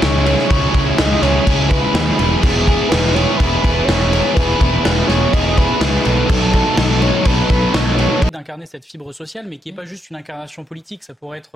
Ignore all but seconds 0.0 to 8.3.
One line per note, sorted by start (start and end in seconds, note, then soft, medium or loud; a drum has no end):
0.00 0.34 C#2 medium
0.00 0.25 G#3 medium
0.00 0.25 C#4 medium
0.00 0.27 E4 loud
0.00 0.27 G#4 medium
0.00 0.48 C#5 loud
0.00 snare loud
0.00 crash medium
0.26 0.49 G#3 medium
0.26 0.49 C#4 medium
0.26 0.50 E4 medium
0.26 0.51 G#4 medium
0.26 crash medium
0.39 snare soft
0.49 0.67 C#2 medium
0.49 0.73 G#3 medium
0.49 0.73 C#4 loud
0.49 0.74 E4 loud
0.49 0.75 G#4 loud
0.49 0.99 C#5 loud
0.49 kick loud
0.49 crash medium
0.73 0.90 C#2 medium
0.73 0.97 G#3 medium
0.73 0.98 C#4 medium
0.73 0.99 E4 medium
0.73 1.00 G#4 medium
0.73 kick medium
0.73 crash medium
0.98 1.15 C#2 medium
0.98 1.21 G#3 loud
0.98 1.21 C#4 medium
0.98 1.22 E4 loud
0.98 1.23 G#4 loud
0.98 1.23 D#5 loud
0.98 snare loud
0.98 crash medium
1.22 1.38 C#2 loud
1.22 1.46 G#3 medium
1.22 1.45 C#4 medium
1.22 1.47 E4 loud
1.22 1.48 G#4 loud
1.22 1.71 C#5 medium
1.22 snare soft
1.22 crash medium
1.46 1.79 C#2 medium
1.46 1.69 G#3 medium
1.46 1.69 C#4 loud
1.46 1.71 E4 loud
1.46 1.71 G#4 loud
1.46 kick medium
1.46 crash medium
1.69 1.93 G#3 medium
1.69 1.93 C#4 medium
1.69 1.95 E4 medium
1.69 1.95 G#4 medium
1.69 2.41 B4 loud
1.69 kick medium
1.69 crash medium
1.94 2.10 D#2 medium
1.94 5.44 G#3 medium
1.94 2.18 C#4 medium
1.94 2.19 E4 medium
1.94 2.20 G#4 loud
1.94 snare loud
1.94 crash medium
2.19 2.35 E1 medium
2.19 2.42 B3 loud
2.19 2.42 E4 loud
2.19 2.43 G#4 loud
2.19 crash medium
2.42 2.75 E1 medium
2.42 2.67 B3 loud
2.42 2.68 E4 loud
2.42 2.90 G#4 loud
2.42 2.68 G#4 loud
2.42 kick loud
2.42 crash loud
2.67 2.91 B3 medium
2.67 2.92 E4 medium
2.67 2.92 G#4 medium
2.67 kick medium
2.67 crash medium
2.89 3.24 E1 medium
2.89 3.15 B3 medium
2.89 3.15 E4 medium
2.89 3.16 G#4 loud
2.89 3.15 B4 loud
2.89 snare loud
2.89 crash medium
3.14 3.40 B3 medium
3.14 3.40 E4 medium
3.14 3.41 G#4 medium
3.14 3.39 C#5 loud
3.14 crash medium
3.37 3.56 E1 medium
3.37 3.63 B3 loud
3.37 3.63 E4 loud
3.37 3.61 B4 loud
3.37 kick medium
3.37 crash medium
3.42 3.64 G#4 loud
3.61 3.80 E1 medium
3.61 3.88 B3 medium
3.61 3.88 E4 medium
3.61 3.89 G#4 loud
3.61 3.86 B4 medium
3.61 kick medium
3.61 crash medium
3.84 4.20 E1 loud
3.84 4.12 B3 medium
3.84 4.36 C#5 loud
3.89 4.11 E4 medium
3.89 4.12 G#4 medium
3.89 snare loud
3.89 crash medium
4.12 4.36 B3 medium
4.12 4.35 E4 loud
4.12 4.36 G#4 loud
4.12 crash medium
4.35 4.53 E1 loud
4.35 4.59 B3 medium
4.35 4.60 E4 loud
4.35 4.60 G#4 loud
4.35 4.84 B4 loud
4.35 kick loud
4.35 crash medium
4.60 4.77 E1 medium
4.60 4.84 B3 medium
4.60 4.84 E4 medium
4.60 4.85 G#4 medium
4.60 kick medium
4.60 crash medium
4.84 5.01 E1 medium
4.84 5.08 B3 medium
4.84 5.08 E4 loud
4.84 5.09 G#4 loud
4.84 5.07 B4 loud
4.84 snare loud
4.84 crash medium
5.08 5.25 E1 medium
5.08 5.32 B3 medium
5.08 5.32 E4 medium
5.08 5.33 G#4 medium
5.08 5.35 C#5 medium
5.08 snare soft
5.08 crash medium
5.33 5.65 E1 medium
5.33 5.56 B3 loud
5.33 5.56 E4 loud
5.33 5.57 G#4 loud
5.33 5.59 D#5 loud
5.33 kick medium
5.33 crash medium
5.56 5.80 B3 medium
5.56 5.79 E4 medium
5.56 5.80 G#4 loud
5.56 6.30 B4 loud
5.56 kick medium
5.56 crash medium
5.80 5.97 C#2 loud
5.80 6.05 B3 medium
5.80 6.04 E4 medium
5.80 6.04 G#4 loud
5.80 snare loud
5.80 crash medium
6.04 6.22 B1 medium
6.04 6.28 F#3 loud
6.04 6.29 B3 loud
6.04 6.29 D#4 loud
6.04 6.30 A4 loud
6.04 crash medium
6.28 6.62 B1 medium
6.28 6.52 F#3 loud
6.28 6.53 B3 loud
6.28 6.54 D#4 loud
6.28 7.03 A4 medium
6.28 6.54 A4 loud
6.28 kick loud
6.28 crash loud
6.53 6.77 F#3 loud
6.53 6.77 B3 medium
6.53 6.78 D#4 loud
6.53 6.79 A4 loud
6.53 kick medium
6.53 crash medium
6.77 7.10 B1 loud
6.77 7.01 F#3 loud
6.77 7.01 B3 medium
6.77 7.02 D#4 medium
6.77 7.03 A4 loud
6.77 snare loud
6.77 crash loud
7.01 7.24 F#3 medium
7.01 7.26 B3 medium
7.01 7.26 D#4 loud
7.01 7.26 A4 loud
7.01 7.27 C#5 medium
7.01 crash medium
7.25 7.42 B1 loud
7.25 7.48 F#3 loud
7.25 7.50 B3 loud
7.25 7.50 D#4 loud
7.25 7.50 A4 loud
7.25 7.50 B4 medium
7.25 kick medium
7.25 crash medium
7.49 7.66 B1 loud
7.49 7.72 F#3 medium
7.49 7.73 B3 medium
7.49 7.74 D#4 medium
7.49 7.74 A4 medium
7.49 7.75 B4 medium
7.49 kick medium
7.49 crash medium
7.73 8.06 B1 loud
7.73 7.97 F#3 medium
7.73 7.98 B3 medium
7.73 7.98 D#4 loud
7.73 7.99 A4 loud
7.73 8.24 C#5 loud
7.73 snare loud
7.73 crash medium
7.98 8.21 F#3 medium
7.98 8.22 B3 loud
7.98 8.22 D#4 medium
7.98 8.23 A4 medium
7.98 crash medium
8.22 8.29 B1 loud
8.22 8.29 F#3 medium
8.22 8.29 B3 loud
8.22 8.29 D#4 loud
8.22 8.29 A4 loud
8.22 8.29 D#5 loud
8.22 kick loud
8.22 crash medium